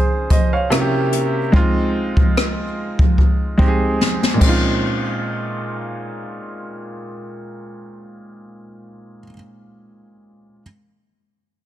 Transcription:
0.00 0.73 C#3 medium
0.00 0.73 C4 medium
0.00 0.73 D#4 medium
0.00 0.74 F4 medium
0.00 0.73 G#4 medium
0.00 0.28 C5 medium
0.30 0.52 C5 medium
0.30 0.52 D#5 medium
0.30 kick medium
0.30 closed hi-hat medium
0.53 0.92 C#5 medium
0.53 0.92 F5 medium
0.70 1.38 C3 medium
0.70 1.38 A#3 medium
0.70 1.39 C#4 medium
0.70 1.39 E4 medium
0.70 0.80 F#4 medium
0.70 cross-stick loud
0.70 closed hi-hat medium
0.81 1.43 G4 medium
1.12 closed hi-hat medium
1.52 2.63 G#3 medium
1.52 2.64 C4 medium
1.52 2.64 D#4 medium
1.52 2.65 F4 medium
1.52 kick loud
2.17 kick medium
2.37 cross-stick loud
2.99 kick loud
3.18 kick medium
3.58 4.35 G#3 medium
3.58 4.38 C4 medium
3.58 4.41 D#4 medium
3.58 3.67 G4 medium
3.58 kick medium
3.68 4.45 G#4 medium
4.01 snare medium
4.23 snare medium
4.34 9.20 A#2 medium
4.34 9.23 G#3 medium
4.40 9.26 C4 medium
4.40 9.29 C#4 medium
4.40 kick medium
4.40 crash medium
4.46 9.32 D#4 medium
4.46 9.35 F4 medium

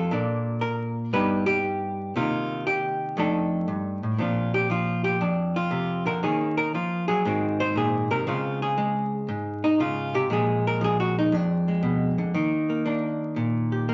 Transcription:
0.00 0.11 F2 medium
0.00 0.11 F4 medium
0.00 0.96 A4 medium
0.11 1.13 A#2 medium
0.11 1.11 A#3 soft
0.11 1.12 D4 soft
0.61 1.12 A#4 medium
1.13 2.13 G2 medium
1.13 2.13 G3 soft
1.13 2.13 B3 soft
1.13 2.14 D#4 soft
1.13 1.46 B4 medium
1.46 2.14 G4 loud
2.16 3.15 C3 medium
2.16 3.17 D#3 soft
2.16 3.15 A#3 soft
2.16 3.16 D#4 soft
2.16 2.66 F4 medium
2.67 3.17 G4 medium
3.17 3.67 F2 medium
3.17 4.17 A3 soft
3.17 4.17 D4 soft
3.17 4.17 D#4 soft
3.17 4.20 A4 medium
3.68 4.02 G2 medium
4.03 4.19 A2 medium
4.18 5.20 A#2 medium
4.18 4.68 F3 soft
4.18 6.21 C4 soft
4.18 5.20 D4 soft
4.18 4.54 F4 soft
4.54 4.70 G4 medium
4.70 6.20 F3 medium
4.70 5.04 F4 medium
5.04 5.20 G4 medium
5.21 6.22 F2 medium
5.21 5.55 D4 medium
5.56 6.06 F4 medium
5.71 6.05 C3 medium
6.06 6.22 D3 medium
6.06 6.22 A#4 medium
6.23 6.73 D#3 medium
6.23 7.23 A#3 soft
6.23 7.23 C#4 soft
6.23 6.57 G#4 medium
6.57 6.73 A#4 medium
6.74 7.08 F3 medium
6.74 7.07 F4 medium
7.08 7.24 F#3 medium
7.08 7.58 G#4 medium
7.25 8.24 G#2 medium
7.25 8.27 D#3 soft
7.25 8.25 C4 medium
7.25 8.25 F#4 soft
7.60 7.76 C5 loud
7.76 8.09 A#2 medium
7.76 8.10 G#4 medium
8.11 8.26 C3 medium
8.11 8.27 A#4 medium
8.27 9.28 C#3 medium
8.27 8.77 G#3 soft
8.27 10.29 C4 soft
8.27 8.61 F4 medium
8.62 9.12 G#4 medium
8.78 10.28 G#3 medium
9.29 10.28 G#2 medium
9.64 9.79 D#4 medium
9.80 10.14 C#3 medium
9.80 10.14 F4 medium
10.14 10.30 C3 medium
10.14 10.30 G4 medium
10.30 11.32 A#2 medium
10.30 10.80 F3 soft
10.30 11.67 G#3 soft
10.30 10.66 G#4 medium
10.67 10.82 A#4 medium
10.81 12.32 F3 medium
10.81 10.99 G#4 medium
11.00 11.16 F#4 medium
11.19 11.34 D#4 medium
11.32 12.34 F2 medium
11.32 12.85 D4 medium
11.68 12.35 G#3 soft
11.83 12.17 B2 medium
12.18 12.34 D3 medium
12.34 13.93 D#3 medium
12.34 12.69 A#3 soft
12.70 12.84 A#3 soft
12.86 13.87 A#3 medium
12.86 13.93 D4 soft
13.36 13.93 A#2 medium
13.72 13.93 G4 soft
13.89 13.93 A#3 medium

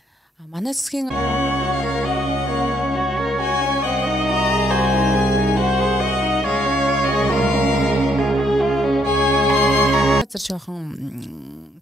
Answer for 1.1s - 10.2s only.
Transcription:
1.10 3.84 C#2 medium
1.10 2.07 C#5 medium
1.15 1.38 A#3 medium
1.15 1.75 F#5 medium
1.36 1.61 C#4 medium
1.59 1.83 F#4 medium
1.73 2.06 F5 medium
1.82 2.06 A#4 medium
2.05 2.30 F#4 medium
2.05 2.49 D#5 medium
2.05 2.95 F#5 medium
2.28 2.51 C#4 medium
2.49 2.75 A#3 medium
2.49 3.84 C#5 medium
2.73 2.97 C#4 medium
2.95 3.20 F#4 medium
3.19 3.42 A#4 medium
3.40 3.63 F#4 medium
3.40 3.85 G#5 medium
3.62 3.83 C#4 medium
3.82 6.46 C2 medium
3.82 4.07 C4 medium
3.82 4.72 D#5 medium
3.82 4.27 F#5 medium
4.06 4.32 D#4 medium
4.27 4.53 F#4 medium
4.27 4.73 A#5 medium
4.51 4.73 G#4 medium
4.70 4.96 F#4 medium
4.70 5.14 C5 medium
4.70 5.58 G#5 medium
4.95 5.16 D#4 medium
5.12 5.38 C4 medium
5.12 5.56 G#4 medium
5.37 5.59 D#4 medium
5.57 5.82 F#4 medium
5.57 6.02 C5 medium
5.57 6.44 F#5 medium
5.80 6.02 G#4 medium
6.00 6.24 F#4 medium
6.00 6.45 D#5 medium
6.22 6.43 D#4 medium
6.44 9.05 C#2 medium
6.44 6.68 G#3 medium
6.44 7.30 C#5 medium
6.44 7.06 F5 medium
6.66 6.89 C#4 medium
6.87 7.11 F4 medium
7.04 7.34 D#5 medium
7.10 7.32 G#4 medium
7.31 7.55 F4 medium
7.31 8.19 A#4 medium
7.31 8.20 F5 medium
7.54 7.77 C#4 medium
7.75 7.98 G#3 medium
7.96 8.19 C#4 medium
8.18 8.42 F4 medium
8.18 9.04 G#4 medium
8.40 8.63 G#4 medium
8.62 8.86 F4 medium
8.84 9.05 C#4 medium
9.05 10.22 C#2 medium
9.05 9.89 G#4 medium
9.05 10.22 C#5 medium
9.05 9.51 G#5 loud
9.50 9.95 C6 loud
9.93 10.22 G#4 medium
9.93 10.22 A#5 loud

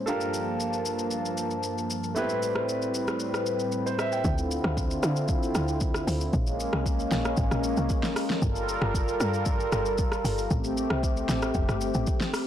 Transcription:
0.06 2.14 G2 medium
0.06 2.14 F3 medium
0.06 2.14 A#3 medium
0.06 2.12 D4 medium
0.06 2.12 F4 medium
0.06 2.13 G4 medium
0.06 2.11 A4 medium
0.06 2.13 A#4 medium
0.06 2.14 A5 medium
0.06 shaker medium
0.21 shaker medium
0.34 shaker medium
0.60 shaker medium
0.73 shaker soft
0.86 shaker medium
0.99 shaker medium
1.11 shaker medium
1.25 shaker medium
1.38 shaker medium
1.51 shaker soft
1.63 shaker medium
1.78 shaker medium
1.90 shaker medium
2.04 shaker soft
2.15 4.23 A2 medium
2.15 4.23 G3 medium
2.15 4.20 A3 medium
2.15 2.22 B3 medium
2.15 4.23 C4 medium
2.15 4.21 E4 medium
2.15 4.21 G4 medium
2.15 4.23 B4 medium
2.15 3.70 B4 medium
2.15 shaker medium
2.22 4.24 C4 medium
2.29 shaker medium
2.43 shaker medium
2.55 cross-stick medium
2.69 shaker medium
2.82 shaker soft
2.94 shaker medium
3.08 cross-stick medium
3.08 shaker medium
3.20 shaker medium
3.34 cross-stick medium
3.34 shaker soft
3.46 shaker medium
3.59 shaker soft
3.72 shaker medium
3.86 3.98 C5 medium
3.86 shaker medium
3.99 4.12 E5 medium
3.99 cross-stick loud
3.99 shaker medium
4.12 4.37 G5 medium
4.12 shaker soft
4.25 4.60 D2 loud
4.25 6.31 D3 medium
4.25 6.31 C4 medium
4.25 6.31 E4 medium
4.25 6.31 F4 medium
4.25 kick loud
4.25 shaker medium
4.38 shaker medium
4.51 shaker loud
4.64 4.99 D2 loud
4.64 cross-stick loud
4.77 kick medium
4.77 shaker medium
4.91 shaker medium
5.03 5.50 D3 loud
5.03 cross-stick loud
5.03 shaker loud
5.16 shaker medium
5.28 kick loud
5.28 shaker medium
5.43 shaker medium
5.55 6.02 D2 loud
5.55 cross-stick loud
5.55 shaker loud
5.68 shaker medium
5.81 kick loud
5.81 shaker medium
5.94 cross-stick medium
5.94 shaker medium
6.07 6.31 D2 medium
6.07 open hi-hat medium
6.07 shaker medium
6.21 shaker medium
6.33 6.69 A#1 loud
6.33 8.40 G#3 medium
6.33 8.40 A#3 medium
6.33 8.40 C#4 medium
6.33 kick loud
6.33 shaker medium
6.47 shaker medium
6.60 shaker loud
6.73 7.08 C2 medium
6.73 cross-stick loud
6.86 kick medium
6.86 shaker medium
6.99 shaker medium
7.12 7.35 A#1 loud
7.12 snare medium
7.12 shaker loud
7.25 cross-stick loud
7.25 shaker medium
7.37 7.50 G#1 loud
7.37 kick loud
7.37 shaker medium
7.51 7.75 A#1 loud
7.51 cross-stick medium
7.51 shaker medium
7.64 shaker loud
7.77 7.89 C2 loud
7.77 shaker medium
7.89 kick loud
7.89 shaker medium
8.03 snare medium
8.03 shaker medium
8.16 cross-stick loud
8.16 open hi-hat medium
8.16 shaker loud
8.30 snare medium
8.30 shaker medium
8.42 8.78 G1 loud
8.42 10.49 G3 medium
8.42 10.49 F4 medium
8.42 10.49 A4 medium
8.42 10.49 A#4 loud
8.42 kick loud
8.42 shaker medium
8.56 shaker medium
8.69 shaker loud
8.82 9.16 G1 loud
8.82 cross-stick loud
8.95 kick medium
8.95 shaker medium
9.08 shaker medium
9.20 9.67 G2 loud
9.20 cross-stick loud
9.20 shaker loud
9.34 shaker medium
9.46 kick loud
9.46 shaker medium
9.60 shaker medium
9.72 10.19 G1 medium
9.72 cross-stick loud
9.72 shaker loud
9.86 shaker medium
9.98 kick loud
9.98 shaker medium
10.12 cross-stick medium
10.12 shaker medium
10.25 10.48 G1 loud
10.25 open hi-hat medium
10.25 shaker medium
10.38 shaker medium
10.51 10.86 A1 loud
10.51 12.47 A3 medium
10.51 12.47 C4 medium
10.51 12.47 G4 medium
10.51 kick loud
10.51 shaker medium
10.64 shaker medium
10.77 shaker medium
10.90 11.25 C2 medium
10.90 cross-stick loud
11.03 kick medium
11.03 shaker medium
11.17 shaker medium
11.29 11.52 A1 medium
11.29 snare medium
11.29 shaker loud
11.42 cross-stick loud
11.42 shaker medium
11.54 11.67 F1 loud
11.54 kick loud
11.54 shaker medium
11.69 11.92 G1 loud
11.69 cross-stick medium
11.69 shaker medium
11.81 shaker loud
11.94 12.06 A1 medium
11.94 shaker medium
12.07 kick loud
12.07 shaker medium
12.21 snare medium
12.21 shaker medium
12.34 cross-stick loud
12.34 open hi-hat medium
12.34 shaker medium

